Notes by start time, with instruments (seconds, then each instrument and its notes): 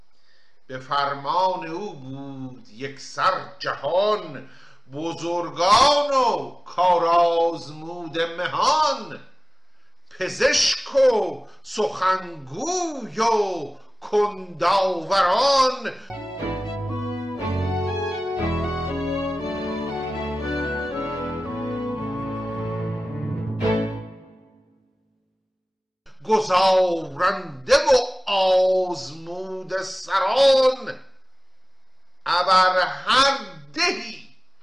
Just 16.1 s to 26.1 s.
Already playing: bassoon F#3, flute A5
16.14 clarinet D4, french horn section E4, violin section E5
16.39 double bass section G#1, cello section G#2, viola section E3 G#3, bassoon B3, violin section B3 E4 D5, french horn section D4, clarinet E4, flute B5
16.64 french horn section E4, violin section E5
16.88 bassoon B3, french horn section B3, clarinet E4, violin section B4, flute C#6
17.14 flute B5
17.38 double bass section F#1, cello section F#2, viola section F#3 A3, bassoon A3, violin section A3 D4 D5, french horn section D4, clarinet F#4, flute A5
17.63 french horn section F#4, violin section F#5
17.89 french horn section G#4, violin section G#5
18.14 french horn section F#4, violin section F#5
18.39 double bass section E1, timpani E2, cello section E2, bassoon G#3, viola section G#3, violin section C#4 E4 E5, french horn section E4, clarinet G#4, flute C#6
18.64 french horn section F#4, violin section F#5
18.88 bassoon G#3, french horn section C#4, clarinet G#4, violin section C#5, flute B5
19.15 flute C#6
19.39 cello section D2, double bass section D2, viola section F#3 A3, violin section A3 D4 D5, bassoon A3, french horn section D4, clarinet F#4, flute A5
19.66 flute B5
19.89 viola section F#3 A3, bassoon A3, violin section A3 D4 F#5, clarinet F#4, french horn section F#4, flute A5
20.14 french horn section E4, violin section E5
20.39 viola section F#3, violin section B3 D4 D5, bassoon B3, french horn section D4, clarinet F#4, flute F#6
20.65 french horn section E4, violin section E5
20.77 french horn section D4, violin section D5
20.91 double bass section E1, cello section E2, viola section E3 G#3, violin section B3 D4 C#5, french horn section C#4, bassoon D4, clarinet G#4, flute E6
21.17 french horn section B3, violin section B4
21.43 double bass section A1, timpani A2, cello section A2, viola section E3 A3, french horn section B3, violin section C#4 B4, bassoon C#4, clarinet A4, flute C#6
21.53 timpani A2
21.68 timpani A2
21.76 timpani A2
21.85 timpani A2
21.92 timpani A2
21.98 timpani A2, cello section C#3, viola section E3 A3, french horn section A3, violin section C#4 A4, bassoon C#4, clarinet A4
22.09 timpani A2
22.17 timpani A2
22.24 timpani A2
22.32 timpani A2
22.40 timpani A2
22.48 timpani A2
22.53 cello section F#3
22.57 timpani A2
22.65 timpani A2
22.73 timpani A2
22.80 timpani A2, cello section E3
22.89 timpani A2
22.97 timpani A2
23.05 timpani A2, cello section D3
23.13 timpani A2
23.22 timpani A2
23.31 timpani A2, cello section E3
23.38 timpani A2
23.47 timpani A2
23.61 double bass section A1, cello section A2, timpani A2, viola section E3 A3, bassoon E3, french horn section A3, violin section C#4 E4 A4, clarinet A4, flute C#5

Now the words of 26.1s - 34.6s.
گزارنده و آزمود سران. ابر هر دهی